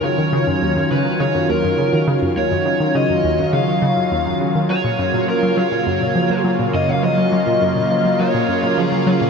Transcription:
<<
  \new Staff \with { instrumentName = "Lead electric guitar" } { \time 4/4 \key ees \minor \tempo 4 = 103 des''4. ces''8 des''8 bes'4 r8 | des''4 ees''4 f''4. r8 | des''4 bes'8 des''4. r8 ees''16 f''16 | ees''2 des''4 aes'4 | }
  \new Staff \with { instrumentName = "Analog synth pad" } { \time 4/4 \key ees \minor << { <ees des' f'>1~ | <ees des' f'>1 | <des bes f'>1~ | <des bes f'>1 | } \\ { ges1~ | ges1~ | ges1~ | ges1 | } >> }
  \new Staff \with { instrumentName = "Synth arpeggio sound" } { \clef bass \time 4/4 \key ees \minor des16 ees16 des16 ges,16 ees,16 ges,16 des16 ees16 des16 ges,16 ees,16 ges,16 des16 ees16 des16 ges,16 | ees,16 ges,16 des16 ees16 des16 ges,16 ees,16 ges,16 des16 ees16 des16 ges,16 ees,16 ges,16 des16 ees16 | ges16 bes,16 ges,16 bes,16 f16 ges16 ges16 bes,16 ges,16 bes,16 f16 ges16 ges16 bes,16 ges,16 bes,16 | f16 ges16 ges16 bes,16 ges,16 bes,16 f16 ges16 ges16 bes,16 ges,16 bes,16 f16 ges16 ges16 bes,16 | }
>>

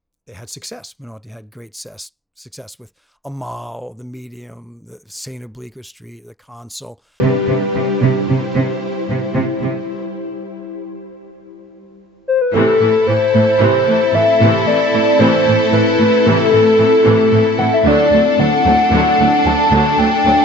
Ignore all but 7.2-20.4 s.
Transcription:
<<
  \new Staff \with { instrumentName = "Soft synth lead" } { \time 5/4 \key c \major \tempo 4 = 113 r1 r4 | r1 r8 c''16 b'16 | \key a \dorian a'4 c''2 e''4 d''4 | c''4 b'4 a'2~ a'8 fis''16 e''16 |
d''4 fis''2 a''4 g''4 | }
  \new Staff \with { instrumentName = "Violin section" } { \time 5/4 \key c \major r1 r4 | r1 r4 | \key a \dorian <e' a'>1~ <e' a'>4~ | <e' a'>1~ <e' a'>4 |
<d' a'>1~ <d' a'>4 | }
  \new Staff \with { instrumentName = "Synth drone" } { \time 5/4 \key c \major <g e' g' c''>1~ <g e' g' c''>4 | r1 r4 | \key a \dorian <a c' e' a'>1~ <a c' e' a'>4~ | <a c' e' a'>1~ <a c' e' a'>4 |
<a d' a'>1~ <a d' a'>4 | }
  \new Staff \with { instrumentName = "Viola section" } { \clef bass \time 5/4 \key c \major r1 r4 | r1 r4 | \key a \dorian <c e>8 <e a>8 e8 <e a>8 <c e>8 <e a>8 e8 <c e>8 <e a>8 e8 | <c e>8 <e a>8 e8 <e a>8 <c e>8 <e a>8 e8 <c e>8 <e a>8 e8 |
<d fis>8 <fis a>8 fis8 <fis a>8 <d fis>8 <fis a>8 fis8 <d fis>8 <fis a>8 fis8 | }
  \new Staff \with { instrumentName = "Cello section" } { \clef bass \time 5/4 \key c \major c8 c8 c8 c8 c8 c8 r8 c8 c8 c8 | r1 r4 | \key a \dorian a,8 a,8 a,8 a,8 a,8 a,8 a,8 a,8 a,8 a,8 | a,8 a,8 a,8 a,8 a,8 a,8 a,8 a,8 a,8 a,8 |
d,8 d,8 d,8 d,8 d,8 d,8 d,8 d,8 d,8 d,8 | }
>>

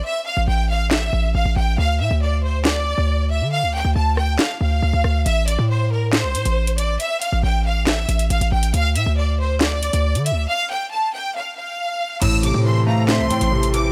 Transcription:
<<
  \new Staff \with { instrumentName = "Flute" } { \time 4/4 \key a \minor \tempo 4 = 138 r1 | r1 | r1 | r1 |
r1 | r1 | r1 | r4. f''8 e''8 g''8 r4 | }
  \new Staff \with { instrumentName = "Violin section" } { \time 4/4 \key a \minor e''8 f''8 g''8 f''8 e''4 f''8 g''8 | f''8 e''8 d''8 c''8 d''4. e''8 | f''8 g''8 a''8 g''8 f''8 f''4. | e''8 d''8 c''8 bes'8 c''4. d''8 |
e''8 f''8 g''8 f''8 e''4 f''8 g''8 | f''8 e''8 d''8 c''8 d''4. e''8 | f''8 g''8 a''8 g''8 f''8 f''4. | e'''8 d'''8 c'''8 bes''8 c'''4. d'''8 | }
  \new Staff \with { instrumentName = "String section" } { \time 4/4 \key a \minor r1 | r1 | r1 | r1 |
r1 | r1 | r1 | <e a c' a'>1 | }
  \new Staff \with { instrumentName = "Grand piano" } { \clef bass \time 4/4 \key a \minor r1 | r1 | r1 | r1 |
r1 | r1 | r1 | a,8 c8 e8 a8 c'8 a,8 c8 e8 | }
  \new Staff \with { instrumentName = "808-style bass" } { \clef bass \time 4/4 \key a \minor r8. a,,16 a,,4. a,,8 a,,16 a,,16 a,,8 | d,8 a,16 d,2 d,4 d16~ | d16 d,8 d,16 d,4 r8 d,8 d,16 d,16 d,8 | a,,8. a,4. c,16 a,16 a,,4~ a,,16 |
r8. a,,16 a,,4. a,,8 a,,16 a,,16 a,,8 | d,8 a,16 d,2 d,8 d16. d,16. | r1 | a,,8. a,4. c,16 a,16 a,,4~ a,,16 | }
  \new DrumStaff \with { instrumentName = "Drums" } \drummode { \time 4/4 r4 r4 <hc sn>4 r4 | r4 r4 <hc sn>4 r4 | r4 r8 ss8 <hc sn>4 r8 ss8 | hh8 hh8 r4 <hc sn>8 hh16 hh16 r16 hh16 hh8 |
hh8 hh8 r4 <hc sn>8 hh16 hh16 hh16 hh8 hh16 | hh8 hh8 r4 <hc sn>8 hh16 hh16 r16 hh16 hh8 | r4 r4 r4 r4 | <cymc hh>8 hh8 r4 <hc sn>8 hh16 hh16 r16 hh16 hh8 | }
>>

